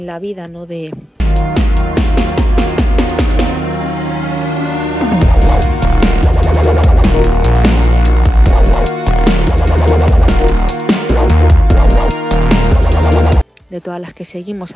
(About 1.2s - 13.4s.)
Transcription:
Already playing: D#2 D#3 F#3 F4, riser
1.36 closed hi-hat
1.57 kick, snare, closed hi-hat
1.77 closed hi-hat
1.97 kick, snare, closed hi-hat
2.17 snare, closed hi-hat
2.28 shaker
2.38 kick, snare, closed hi-hat
2.58 snare, closed hi-hat
2.69 shaker
2.78 kick, snare, closed hi-hat
2.98 snare, closed hi-hat
3.09 shaker
3.19 kick, snare, closed hi-hat
3.30 shaker
3.39 snare, closed hi-hat
5.01 high tom
5.12 mid tom
5.21 D#1 D#3 A#3 F4 F#4, kick, closed hi-hat, crash, impact
5.42 closed hi-hat
5.53 shaker
5.62 closed hi-hat
5.82 D#1, open hi-hat
5.93 shaker
6.03 snare, closed hi-hat
6.23 D#2, kick, closed hi-hat
6.34 shaker
6.43 closed hi-hat
6.54 shaker
6.63 D#4 F4 F#4 A#4, closed hi-hat
6.84 kick, closed hi-hat
7.04 D#1, kick, snare, closed hi-hat
7.15 D#4 F4 F#4 A#4, shaker
7.24 closed hi-hat
7.44 A#1, open hi-hat
7.55 shaker
7.65 snare, closed hi-hat
7.85 closed hi-hat
8.05 closed hi-hat
8.25 A#1, kick, closed hi-hat
8.46 D#1, kick, closed hi-hat
8.66 closed hi-hat
8.77 shaker
8.86 closed hi-hat
9.07 D#1, open hi-hat
9.17 shaker
9.27 snare, closed hi-hat
9.47 D#2, kick, closed hi-hat
9.58 shaker
9.67 closed hi-hat
9.78 shaker
9.88 D#4 F4 F#4 A#4, closed hi-hat
10.08 kick, closed hi-hat
10.28 D#1, kick, snare, closed hi-hat
10.39 D#4 F4 F#4 A#4, shaker
10.48 closed hi-hat
10.69 open hi-hat
10.80 shaker
10.89 snare, closed hi-hat
11.09 A#1, closed hi-hat
11.20 D#4 F4 F#4 A#4
11.30 D#2, closed hi-hat
11.40 D#4 F4 F#4 A#4
11.50 kick, closed hi-hat
11.70 D#1 A#4, kick, closed hi-hat
11.90 closed hi-hat
12.01 shaker
12.11 closed hi-hat
12.31 D#1, open hi-hat
12.42 shaker
12.51 snare, closed hi-hat
12.71 D#2, kick, closed hi-hat
12.82 shaker
12.92 closed hi-hat
13.02 shaker
13.12 D#4 F4 F#4 A#4, closed hi-hat
13.32 kick, closed hi-hat

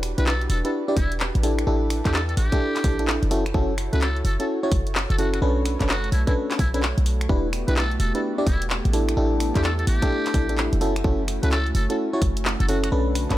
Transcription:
Already playing: E1 D4 F#4 G4 B4
0.03 finger snap, open hi-hat
0.18 B1 D4 E4 G4 B4, closed hi-hat
0.26 A4, clap, closed hi-hat
0.41 closed hi-hat
0.50 E1 A4, open hi-hat
0.65 D4 E4 G4 A4 B4, closed hi-hat
0.88 D4 E4 G4 D5
0.96 E1 E4, kick, open hi-hat
1.12 closed hi-hat
1.20 clap
1.35 A1, closed hi-hat
1.43 D4 E4 G4 A4, open hi-hat
1.59 finger snap, closed hi-hat
1.67 A1 D4 E4 G4 A4
1.90 finger snap, open hi-hat
2.05 E2 D4 E4 G4 A4, kick, clap, closed hi-hat
2.14 A4, clap, closed hi-hat
2.29 A4, closed hi-hat
2.37 A1 G4, open hi-hat
2.52 D4 E4 G4 A4, kick, closed hi-hat
2.76 clap, open hi-hat
2.84 A1 D4 E4 G4 A4, kick, open hi-hat
2.99 D4 E4 G4 A4, closed hi-hat
3.07 clap
3.23 F#1, closed hi-hat
3.31 C#4 E4 F#4 A4 C#5, open hi-hat
3.46 finger snap, closed hi-hat
3.54 F#1 C#4 E4 F#4 A4, kick
3.78 finger snap, open hi-hat
3.93 C#2 C#4 E4 F#4 A4 B4, closed hi-hat
4.01 A4, clap, closed hi-hat
4.16 closed hi-hat
4.25 F#1 A4, open hi-hat
4.40 C#4 E4 F#4 A4, closed hi-hat
4.63 C#4 E4 F#4 C#5
4.72 F#1, kick, open hi-hat
4.87 closed hi-hat
4.95 clap
5.10 F#1 A4, closed hi-hat
5.18 C#4 E4 F#4 A4, open hi-hat
5.34 F#4, finger snap, closed hi-hat
5.42 B1 A3 C#4 D4 A4 B4
5.65 finger snap, open hi-hat
5.80 F#1 C#4 D4 A4 B4, kick, clap, closed hi-hat
5.89 F#4, clap, closed hi-hat
6.04 closed hi-hat
6.12 B1 E4, open hi-hat
6.27 C#4 D4 E4 A4 B4, kick, closed hi-hat
6.51 clap, open hi-hat
6.59 B1 E4, kick, open hi-hat
6.74 C#4 D4 E4 A4 B4, closed hi-hat
6.83 clap
6.98 B1, closed hi-hat
7.06 open hi-hat
7.21 finger snap, closed hi-hat
7.29 E1 B3 D4 E4 F#4 G4 B4, kick
7.53 finger snap, open hi-hat
7.68 B1 D4 E4 G4 B4, closed hi-hat
7.76 A4, clap, closed hi-hat
7.91 closed hi-hat
8.00 E1 A4, open hi-hat
8.15 D4 E4 G4 A4 B4, closed hi-hat
8.38 D4 E4 G4 D5
8.47 E1 E4, kick, open hi-hat
8.62 closed hi-hat
8.70 clap
8.85 A1, closed hi-hat
8.93 D4 E4 G4 A4, open hi-hat
9.09 finger snap, closed hi-hat
9.17 A1 D4 E4 G4 A4
9.40 finger snap, open hi-hat
9.55 E2 D4 E4 G4 A4, kick, clap, closed hi-hat
9.64 A4, clap, closed hi-hat
9.79 A4, closed hi-hat
9.87 A1 G4, open hi-hat
10.02 D4 E4 G4 A4, kick, closed hi-hat
10.26 clap, open hi-hat
10.34 A1 D4 E4 G4 A4, kick, open hi-hat
10.49 D4 E4 G4 A4, closed hi-hat
10.58 clap
10.73 F#1, closed hi-hat
10.81 A3 C#4 E4 F#4 A4, open hi-hat
10.96 finger snap, closed hi-hat
11.04 F#1 C#4 E4 F#4 A4, kick
11.28 finger snap, open hi-hat
11.43 C#2 C#4 E4 F#4 A4 B4, closed hi-hat
11.51 A4, clap, closed hi-hat
11.66 closed hi-hat
11.75 F#1 A4, open hi-hat
11.90 C#4 E4 F#4 A4, closed hi-hat
12.13 C#4 E4 F#4 C#5
12.22 F#1, kick, open hi-hat
12.37 closed hi-hat
12.45 clap
12.60 F#1 A4, closed hi-hat
12.68 C#4 E4 F#4 A4, open hi-hat
12.84 F#4, finger snap, closed hi-hat
12.92 B1 D3 C#4 D4 A4 B4 C#5
13.15 finger snap, open hi-hat
13.30 F#1 C#4 D4 A4 B4, kick, clap, closed hi-hat

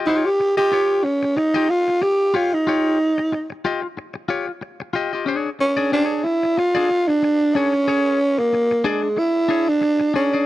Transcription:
0.06 D#4 F4 G4 C#5
0.25 G4
0.40 muted clean electric guitar stroke
0.57 F4 G4 D#5
0.72 F4 G4 C#5
1.04 C#4, muted clean electric guitar stroke
1.23 muted clean electric guitar stroke
1.36 D#4, muted clean electric guitar stroke
1.54 F4 G4 D#5
1.69 F4, muted clean electric guitar stroke
1.88 muted clean electric guitar stroke
2.01 G4, muted clean electric guitar stroke
2.34 F4 G4 C#5
2.52 D#4, muted clean electric guitar stroke
2.67 F4 G4 C#5
3.18 muted clean electric guitar stroke
3.32 muted clean electric guitar stroke
3.50 muted clean electric guitar stroke
3.65 F4 G4 D#5
3.82 muted clean electric guitar stroke
3.97 muted clean electric guitar stroke
4.14 muted clean electric guitar stroke
4.29 F4 G4 C#5
4.47 muted clean electric guitar stroke
4.61 muted clean electric guitar stroke
4.80 muted clean electric guitar stroke
4.93 F4 G4 D#5
5.13 F4 G4 D#5
5.26 D4 G#4 C#5
5.59 C#4, muted clean electric guitar stroke
5.77 D4 G#4 D5
5.92 C#4 D4 G4 C5
6.05 D4 G#4 C#5
6.24 E4, muted clean electric guitar stroke
6.43 muted clean electric guitar stroke
6.58 F4, muted clean electric guitar stroke
6.75 D4 G#4 D5
6.91 muted clean electric guitar stroke
7.08 D4, muted clean electric guitar stroke
7.23 muted clean electric guitar stroke
7.55 C#4 D4 G#4 C#5
7.73 muted clean electric guitar stroke
7.88 G#4 C#5
8.38 A#3, muted clean electric guitar stroke
8.53 muted clean electric guitar stroke
8.71 muted clean electric guitar stroke
8.84 G#3 D4 G#4 D5
9.02 muted clean electric guitar stroke
9.17 E4, muted clean electric guitar stroke
9.49 D4 G#4 C#5
9.68 D4, muted clean electric guitar stroke
9.81 muted clean electric guitar stroke
10.00 muted clean electric guitar stroke
10.14 C#4 D4 G#4 D5
10.33 D4 G#4 D5

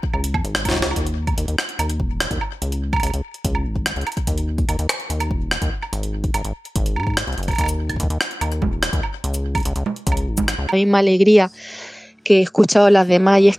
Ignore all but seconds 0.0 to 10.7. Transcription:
0.03 kick
0.14 C#2, high woodblock
0.24 closed hi-hat
0.34 F2, kick, high woodblock
0.44 G#1, closed hi-hat
0.55 cross-stick
0.65 kick, snare, closed hi-hat, high woodblock
0.70 kick, snare
0.74 kick, snare
0.76 snare
0.81 kick, snare
0.86 C#2
0.91 high woodblock
0.96 D#2, kick, closed hi-hat
1.07 closed hi-hat
1.27 kick, closed hi-hat, high woodblock
1.38 D#2, closed hi-hat
1.48 D#2, closed hi-hat
1.58 cross-stick
1.69 closed hi-hat
1.79 D#2, closed hi-hat, high woodblock
1.90 closed hi-hat
2.00 D#1, kick
2.20 cross-stick, closed hi-hat
2.31 D#2, kick, closed hi-hat
2.41 high woodblock
2.62 C#2, closed hi-hat
2.72 closed hi-hat
2.93 kick, closed hi-hat, high woodblock
2.96 closed hi-hat, high woodblock
3.00 C#2, closed hi-hat, high woodblock
3.03 closed hi-hat, high woodblock
3.07 high woodblock
3.10 C#2, closed hi-hat, high woodblock
3.34 closed hi-hat
3.45 C#2, kick, closed hi-hat
3.55 high woodblock
3.65 G#1
3.76 kick
3.86 cross-stick, closed hi-hat
3.96 C#2, closed hi-hat
4.01 closed hi-hat
4.07 closed hi-hat, high woodblock
4.12 closed hi-hat
4.17 kick, closed hi-hat
4.27 D#2, kick, closed hi-hat
4.38 closed hi-hat
4.58 kick, closed hi-hat
4.69 D#2, closed hi-hat, high woodblock
4.79 D#2, closed hi-hat
4.89 cross-stick
5.00 closed hi-hat
5.10 D#2, closed hi-hat
5.20 closed hi-hat, high woodblock
5.31 D#1, kick
5.51 cross-stick
5.62 D#2, kick, closed hi-hat
5.82 high woodblock
5.93 G#1, closed hi-hat
6.03 closed hi-hat
6.24 kick, closed hi-hat
6.34 G#1, closed hi-hat, high woodblock
6.45 G#1, closed hi-hat
6.65 closed hi-hat
6.76 G#1, kick, closed hi-hat
6.86 closed hi-hat
6.96 G#2, high woodblock
7.00 high woodblock
7.03 kick, high woodblock
7.07 high woodblock
7.10 high woodblock
7.14 cross-stick, closed hi-hat, high woodblock
7.27 C2, closed hi-hat
7.33 closed hi-hat
7.38 F#1, closed hi-hat
7.43 closed hi-hat
7.48 kick, closed hi-hat, high woodblock
7.51 closed hi-hat, high woodblock
7.53 closed hi-hat, high woodblock
7.56 D#2, kick, closed hi-hat, high woodblock
7.58 high woodblock
7.61 closed hi-hat, high woodblock
7.64 closed hi-hat, high woodblock
7.66 closed hi-hat, cabasa, high woodblock
7.89 kick, closed hi-hat, high woodblock
7.96 D#2, kick, closed hi-hat
8.03 kick
8.10 D#2, closed hi-hat
8.21 cross-stick
8.31 closed hi-hat
8.41 D#2, closed hi-hat, high woodblock
8.52 closed hi-hat
8.62 D#1, kick, low conga
8.83 cross-stick, closed hi-hat
8.93 D#2, kick, closed hi-hat
9.03 high woodblock
9.24 C#2, closed hi-hat
9.34 closed hi-hat, cabasa
9.55 kick, closed hi-hat, high woodblock
9.58 closed hi-hat
9.60 closed hi-hat
9.63 C#2, closed hi-hat
9.65 closed hi-hat
9.76 C#2, closed hi-hat
9.86 low conga
9.96 closed hi-hat
10.07 C#2, kick, closed hi-hat
10.12 high woodblock
10.17 closed hi-hat
10.27 G#1
10.38 kick, low conga, cabasa
10.48 cross-stick, closed hi-hat
10.58 C#2
10.69 high woodblock

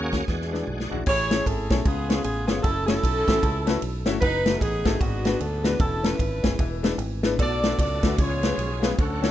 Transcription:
Already playing: D#2 F#3 A#3 C#4 F#4 G#4 A#4 C#5
0.12 A#3 C#4 F#4 C#5, kick, snare, closed hi-hat
0.28 E2 E3 G#3 D4 E4 F#4 G#4 B4 D5, kick, snare
0.41 snare
0.51 G#3 D4 E4 B4, snare
0.67 B1, mid tom
0.80 snare
0.90 A#1 G#3 D4 E4 F#4, floor tom
1.06 A1 A2 E4 G#4 C#5, kick, crash
1.31 A3 C#4 E4 G#4 C#5, snare, ride
1.45 G#1 C#4 E4 A4, kick, ride
1.69 B1 A3 C#4 E4 G#4 C#5, kick, snare, ride
1.85 C#2 C#3 B3 F4 G#4, kick, ride
2.09 B3 C#4 F4 G#4 C#5, snare, ride
2.23 A1 G#4, ride
2.46 G1 B3 C#4 F4 G#4 C#5, snare, ride
2.61 F#1 C#4 E4 A4, kick, ride
2.86 A3 C#4 E4 F#4 A4 C#5, snare, ride
3.03 B1, kick, ride
3.27 A1 A3 C#4 E4 F#4 E5, kick, snare, ride
3.43 C#2, kick, ride
3.66 A3 C#4 E4 F#4 B4, snare, ride
3.82 B1, ride
4.06 G1 A3 C#4 E4 F#4 E5, snare, ride
4.20 F#1 D#4 B4, kick, ride
4.46 A3 B3 D#4 F#4 B4, snare, ride
4.59 A1 B3 D#4 G#4, kick, ride
4.85 G#1 A3 B3 D#4 F#4 A4, kick, snare, ride
4.99 G#1 G#2 B3 D4 F#4, kick, ride
5.25 G#3 B3 D4 F#4 B4, snare, ride
5.39 D2 A4, ride
5.63 G#3 B3 D4 F#4 B4, snare, ride
5.79 E1 E3 C#4 E4 A4, kick, ride
6.03 C#4 E4 A4 B4, snare, ride
6.19 G#1, kick, ride
6.43 F#1 C#4 E4 G#4, kick, snare, ride
6.59 E1 E3, kick, ride
6.83 G#3 B3 D4 E4 B4, snare, ride
6.98 G#1, ride
7.23 G#3 B3 D4 E4 B4, snare, ride
7.39 B1 B2 F#3 A3 B3 C#4 F#4 A4 D5, kick, ride
7.45 D4
7.64 A3 B3 D4 F#4 B4, snare, ride
7.79 C#2 F#4 A4 D5, kick, ride
8.03 D2 A3 B3 D4 F#4 B4, kick, snare, ride
8.18 C#2 C#3 E3 G#3 B3 C#4 F4 G#4 C#5, kick, ride
8.25 F3
8.43 G#3 B3 C#4 F4 B4, snare, ride
8.58 B1, ride
8.82 G#3 B3 C#4 F4 B4, snare, ride
8.98 D2 D3 F#3 A3 C#4 F#4 A4, kick, ride
9.22 A3 C#4 D4 F#4 C#5, snare, ride

